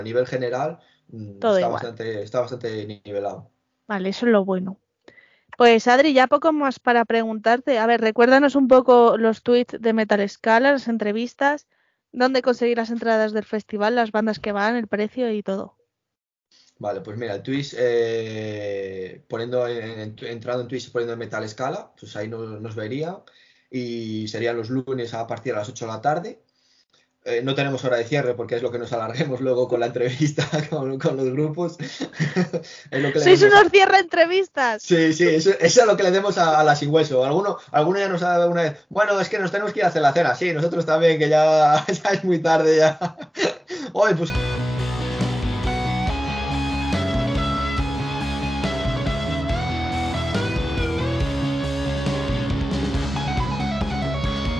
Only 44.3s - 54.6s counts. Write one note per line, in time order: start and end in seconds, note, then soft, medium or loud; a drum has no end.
44.30 44.53 B4 medium
44.35 44.52 B1 medium
44.35 44.55 B2 medium
44.35 44.56 F#3 medium
44.35 44.57 B3 loud
44.35 kick loud
44.35 open hi-hat medium
44.57 44.77 B2 medium
44.57 44.74 B2 medium
44.57 44.78 F#3 loud
44.57 44.79 B3 medium
44.77 44.94 B1 medium
44.77 44.99 B2 medium
44.77 45.00 F#3 medium
44.77 45.00 B3 medium
44.77 open hi-hat medium
44.98 45.15 B1 medium
44.98 45.20 B2 medium
44.98 45.21 F#3 medium
44.98 45.21 B3 medium
45.11 snare soft
45.19 45.37 B1 loud
45.19 45.42 B2 medium
45.19 45.42 F#3 loud
45.19 45.43 B3 loud
45.19 snare loud
45.19 open hi-hat medium
45.42 45.59 G#1 medium
45.42 45.63 B2 medium
45.42 45.64 F#3 medium
45.42 45.64 B3 medium
45.42 kick medium
45.63 45.81 B1 medium
45.63 45.85 B2 medium
45.63 45.86 F#3 medium
45.63 45.86 B3 medium
45.63 kick medium
45.63 open hi-hat medium
45.67 46.09 F#5 loud
45.85 46.01 B1 medium
45.85 46.06 B2 medium
45.85 46.06 F#3 medium
45.85 46.06 B3 medium
46.06 46.24 C#2 medium
46.06 46.28 C#3 medium
46.06 46.29 G#3 medium
46.06 46.29 C#4 loud
46.06 46.52 G#5 loud
46.06 kick loud
46.06 crash loud
46.28 46.45 C#2 medium
46.28 46.50 C#3 medium
46.28 46.51 G#3 medium
46.28 46.51 C#4 medium
46.50 46.66 C#2 medium
46.50 46.70 C#3 medium
46.50 46.71 G#3 medium
46.50 46.71 C#4 loud
46.50 open hi-hat medium
46.55 46.96 G#5 loud
46.70 46.88 C#2 medium
46.70 46.91 C#3 medium
46.70 46.92 G#3 medium
46.70 46.92 C#4 loud
46.92 47.09 F#2 medium
46.92 47.13 C#3 medium
46.92 47.13 G#3 loud
46.92 47.14 C#4 loud
46.92 47.23 E5 loud
46.92 snare loud
46.92 open hi-hat medium
47.14 47.30 B2 medium
47.14 47.34 C#3 medium
47.14 47.35 G#3 medium
47.14 47.35 C#4 medium
47.14 kick medium
47.27 47.38 C#5 medium
47.34 47.52 C#2 medium
47.34 47.55 C#3 medium
47.34 47.56 G#3 medium
47.34 47.57 C#4 medium
47.34 47.80 E5 loud
47.34 kick medium
47.34 open hi-hat medium
47.57 47.73 C#2 medium
47.57 47.76 C#3 medium
47.57 47.77 G#3 medium
47.57 47.76 C#4 medium
47.77 47.95 C#2 medium
47.77 47.97 C#3 medium
47.77 47.98 G#3 loud
47.77 47.98 C#4 medium
47.77 48.21 G#5 loud
47.77 kick loud
47.77 open hi-hat medium
47.98 48.19 C#3 medium
47.98 48.16 C#3 medium
47.98 48.21 G#3 loud
47.98 48.20 C#4 loud
48.21 48.38 C#2 medium
48.21 48.40 C#3 medium
48.21 48.42 G#3 medium
48.21 48.42 C#4 medium
48.21 48.65 G#5 loud
48.21 open hi-hat medium
48.42 48.59 C#2 medium
48.42 48.61 C#3 medium
48.42 48.62 G#3 medium
48.42 48.63 C#4 loud
48.62 48.80 C#2 medium
48.62 48.82 C#3 medium
48.62 48.84 G#3 loud
48.62 48.84 C#4 loud
48.62 48.96 E5 loud
48.62 snare loud
48.62 open hi-hat medium
48.83 49.02 B1 medium
48.83 49.04 C#3 medium
48.83 49.05 G#3 medium
48.83 49.05 C#4 medium
48.83 kick medium
48.97 49.06 C#5 medium
49.05 49.23 C#2 medium
49.05 49.25 C#3 medium
49.05 49.27 G#3 medium
49.05 49.26 C#4 loud
49.05 49.50 E5 medium
49.05 kick medium
49.05 open hi-hat medium
49.26 49.44 D#2 medium
49.26 49.47 C#3 medium
49.26 49.48 G#3 loud
49.26 49.48 C#4 loud
49.48 49.66 E1 medium
49.48 49.67 E2 loud
49.48 49.69 B2 loud
49.48 49.70 E3 loud
49.48 50.10 F#5 loud
49.48 kick loud
49.48 crash loud
49.68 49.86 E1 medium
49.68 49.89 E2 loud
49.68 49.91 B2 loud
49.68 49.92 E3 medium
49.91 50.09 E1 loud
49.91 50.11 E2 loud
49.91 50.11 B2 medium
49.91 50.13 E3 loud
49.91 open hi-hat medium
50.12 50.31 E1 medium
50.12 50.32 E2 medium
50.12 50.33 B2 loud
50.12 50.34 E3 medium
50.12 50.34 E5 medium
50.33 50.52 G#1 loud
50.33 50.55 E2 loud
50.33 50.56 B2 loud
50.33 50.57 E3 loud
50.33 50.82 B4 medium
50.33 snare loud
50.33 open hi-hat medium
50.56 50.73 C#2 medium
50.56 50.75 E2 medium
50.56 50.76 B2 medium
50.56 50.78 E3 medium
50.56 kick medium
50.77 50.95 E1 medium
50.77 50.97 E2 medium
50.77 50.98 B2 medium
50.77 50.99 E3 loud
50.77 kick medium
50.77 open hi-hat medium
50.82 51.01 A#4 medium
50.98 51.16 E1 medium
50.98 51.19 E2 medium
50.98 51.19 B2 medium
50.98 51.20 E3 loud
50.98 52.46 C#5 medium
51.20 51.38 C#2 medium
51.20 51.41 C#3 medium
51.20 51.42 G#3 loud
51.20 51.42 C#4 loud
51.20 kick loud
51.20 open hi-hat medium
51.42 51.62 C#3 medium
51.42 51.59 C#3 medium
51.42 51.63 G#3 medium
51.42 51.63 C#4 loud
51.63 51.80 C#2 medium
51.63 51.84 C#3 medium
51.63 51.85 G#3 loud
51.63 51.85 C#4 loud
51.63 open hi-hat medium
51.85 52.03 C#2 medium
51.85 52.06 C#3 medium
51.85 52.07 G#3 medium
51.85 52.08 C#4 loud
51.96 snare soft
52.06 52.24 C#2 medium
52.06 52.28 C#3 medium
52.06 52.28 G#3 medium
52.06 52.29 C#4 loud
52.06 snare loud
52.06 open hi-hat medium
52.28 52.45 B1 medium
52.28 52.50 C#3 medium
52.28 52.50 G#3 medium
52.28 52.51 C#4 medium
52.28 kick medium
52.50 52.67 C#2 medium
52.50 52.72 C#3 medium
52.50 52.72 G#3 medium
52.50 52.73 C#4 medium
52.50 kick medium
52.50 high tom medium
52.61 kick medium
52.71 52.89 C#2 medium
52.71 52.92 C#3 medium
52.71 52.93 G#3 medium
52.71 52.93 C#4 medium
52.71 snare loud
52.83 snare loud
52.94 53.02 C#2 medium
52.94 53.04 C#3 medium
52.94 53.04 G#3 loud
52.94 kick loud
52.94 crash loud
52.94 crash medium
53.03 53.13 C#2 medium
53.03 53.15 C#3 medium
53.03 53.15 G#3 medium
53.14 53.24 C#2 medium
53.14 53.26 C#3 medium
53.14 53.26 G#3 medium
53.14 53.26 G#5 loud
53.14 crash medium
53.26 53.36 C#2 medium
53.26 53.36 C#3 medium
53.26 53.37 G#3 medium
53.26 53.37 F#5 medium
53.36 53.47 B1 medium
53.36 53.46 B2 medium
53.36 53.47 F#3 loud
53.36 kick loud
53.36 crash medium
53.40 53.51 B5 medium
53.47 53.57 C#2 medium
53.47 53.58 C#3 medium
53.47 53.58 G#3 medium
53.47 53.60 G#5 medium
53.59 53.79 C#2 medium
53.59 53.76 C#3 medium
53.59 53.76 G#3 medium
53.59 53.71 F#5 medium
53.59 crash medium
53.71 53.81 E5 medium
53.81 53.90 C#2 medium
53.81 53.91 C#3 medium
53.81 53.91 G#3 medium
53.81 53.91 G#5 medium
53.81 kick loud
53.81 snare loud
53.81 crash medium
53.91 54.01 C#2 medium
53.91 54.02 C#3 medium
53.91 54.02 G#3 medium
53.91 54.02 F#5 medium
54.02 54.22 C#2 medium
54.02 54.20 C#3 medium
54.02 54.20 G#3 medium
54.02 54.14 E5 medium
54.02 crash medium
54.14 54.23 C#5 medium
54.23 54.43 C#2 loud
54.23 54.45 C#3 medium
54.23 54.46 G#3 medium
54.23 54.59 C#5 loud
54.23 kick loud
54.23 crash medium
54.27 54.46 C#4 loud
54.35 snare soft
54.45 54.55 D#2 medium
54.45 54.56 D#3 medium
54.45 54.56 A#3 loud
54.45 kick loud
54.45 crash medium
54.56 54.59 C#2 medium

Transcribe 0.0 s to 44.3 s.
nivel general mm, Todo está igual. bastante, está bastante nivelado. Vale, eso es lo bueno. Pues Adri, ya poco más para preguntarte. A ver, recuérdanos un poco los tweets de Metal Scala, las entrevistas, dónde conseguir las entradas del festival, las bandas que van, el precio y todo. Vale, pues mira, el Twitch, eh, poniendo en, en- entrando en y poniendo en Metal Scala, pues ahí nos, nos vería. Y serían los lunes a partir de las 8 de la tarde. Eh, no tenemos hora de cierre porque es lo que nos alarguemos luego con la entrevista con, con los grupos. Es lo que ¡Sois a- unos cierra entrevistas! Sí, sí, eso, eso es lo que le demos a, a la sin hueso. Alguno, alguno ya nos ha dado una vez. Bueno, es que nos tenemos que ir a hacer la cena. Sí, nosotros también, que ya, ya es muy tarde ya. Oye, pues